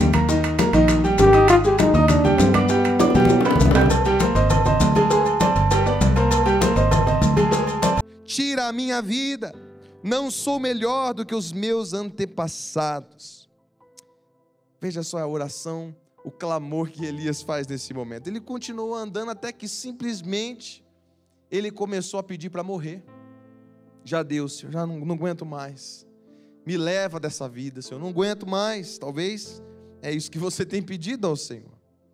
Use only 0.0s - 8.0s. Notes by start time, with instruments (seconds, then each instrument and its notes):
Already playing: fingered electric bass D#2
0.13 grand piano A#3 A#4 A#5, high bongo, high conga, high timbale, maracas
0.29 grand piano D#3 D#4 D#5, high bongo, high conga, maracas
0.44 high conga, high timbale, maracas
0.58 grand piano A#3 A#4 A#5, high bongo, high conga, high timbale, maracas
0.73 fingered electric bass A#1, grand piano D#3 D#4 D#5, high timbale, maracas
0.88 high bongo, high conga, high timbale, maracas
1.04 grand piano G3 G4 G5, high bongo, high conga, maracas
1.18 fingered electric bass G#1, trombone G4, high bongo, low bongo, high conga, high timbale, maracas
1.33 grand piano D#4 D#5 D#6, high bongo, high conga, high timbale, maracas
1.48 trombone F4, high bongo, high conga, high timbale, maracas
1.64 grand piano G#3 G#4 G#5, trombone G4, high bongo, high conga, maracas
1.79 trombone D#4, high bongo, high conga, high timbale, maracas
1.94 fingered electric bass D#2, grand piano D#4 D#5 D#6, high conga, maracas
1.99 trombone D#4
2.08 trombone D4, high bongo, high conga, low conga, high timbale, maracas
2.24 grand piano G3 G4 G5, high bongo, high conga, low conga, maracas
2.38 fingered electric bass G2, trombone C4, high bongo, low bongo, high conga, high timbale, low timbale, maracas
2.54 trombone B3, grand piano D4 D5 D6, high bongo, high conga, high timbale, maracas
2.69 grand piano G3 G4 G5, high bongo, high conga, maracas
2.85 high bongo, high conga, high timbale, maracas
2.99 grand piano D4 D5 D6, high bongo, high conga, high timbale, maracas
3.10 high bongo
3.15 fingered electric bass B2, grand piano G3 G4 G5, high conga, maracas
3.20 high bongo
3.25 high conga
3.29 high bongo, high timbale, maracas
3.41 low bongo
3.45 grand piano B3 B4 B5, low timbale, maracas
3.51 low bongo
3.56 fingered electric bass C2, low conga
3.60 low bongo, maracas
3.65 low conga
3.71 low bongo
3.75 grand piano G4 G5 G6, low timbale, maracas
3.81 low bongo
3.86 low conga
3.90 cowbell, high conga, low agogo, maracas
4.05 grand piano G3 G4 G5, cowbell, high conga, maracas
4.20 grand piano A#3 A#4 C5, cowbell, high conga, low agogo, maracas
4.35 fingered electric bass G#1, grand piano C4 C5 D#5, cowbell, high conga, maracas
4.50 cowbell, high conga, low conga, low agogo, maracas
4.65 grand piano C4 C5 D#5, high conga, low conga, maracas
4.80 fingered electric bass D2, cowbell, high conga, low timbale, low agogo, maracas
4.95 grand piano G#3 G#4 G#5, cowbell, high conga, low agogo, maracas
5.10 grand piano G#3 G#4 G#5, cowbell, high conga, maracas
5.26 high conga, low agogo, maracas
5.40 grand piano C4 C5 D5, cowbell, high conga, low agogo, maracas
5.56 fingered electric bass G1, cowbell, low agogo, maracas
5.71 grand piano G3 G4 G5, cowbell, high conga, low agogo, maracas
5.86 grand piano B3 B4 D5, high conga, maracas
6.01 fingered electric bass C2, cowbell, high conga, low timbale, low agogo, maracas
6.16 grand piano A#3 A#4 C5, cowbell, high conga, low agogo, maracas
6.31 cowbell, high conga, low agogo, maracas
6.46 grand piano G3 G4 G5, cowbell, high conga, maracas
6.61 grand piano A#3 A#4 C5, cowbell, high conga, low agogo, maracas
6.76 fingered electric bass G#1, grand piano C4 C5 D#5, cowbell, high conga, maracas
6.91 cowbell, high conga, low conga, low agogo, maracas
7.06 grand piano C4 C5 D#5, high conga, low conga, maracas
7.21 fingered electric bass D2, cowbell, high conga, low agogo, maracas
7.36 grand piano G#3 G#4 G#5, cowbell, high conga, low agogo, maracas
7.51 grand piano G#3 G#4 G#5, cowbell, high conga, maracas
7.67 high conga, low agogo, maracas
7.82 grand piano C4 C5 D5, cowbell, high conga, low agogo, maracas
7.97 fingered electric bass G1, cowbell, low agogo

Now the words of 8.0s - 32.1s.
tira a minha vida, não sou melhor do que os meus antepassados. Veja só a oração, o clamor que Elias faz nesse momento. Ele continuou andando até que simplesmente ele começou a pedir para morrer. Já deu, Senhor, já não, não aguento mais me leva dessa vida, Senhor. Não aguento mais. Talvez é isso que você tem pedido ao Senhor.